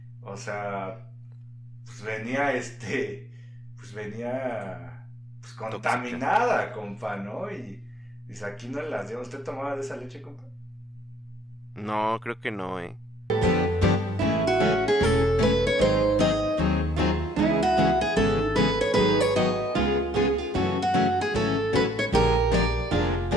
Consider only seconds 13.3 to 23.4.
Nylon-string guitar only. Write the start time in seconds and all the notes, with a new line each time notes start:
Already playing: A4
13.42 B4
14.19 E4
14.60 C#4
15.79 D#4
16.96 F4
17.36 E4
18.45 D4
18.94 G#4
19.36 F#4
19.75 F4
20.16 G#4
20.38 F4
20.55 F#4
22.13 G4
22.91 F4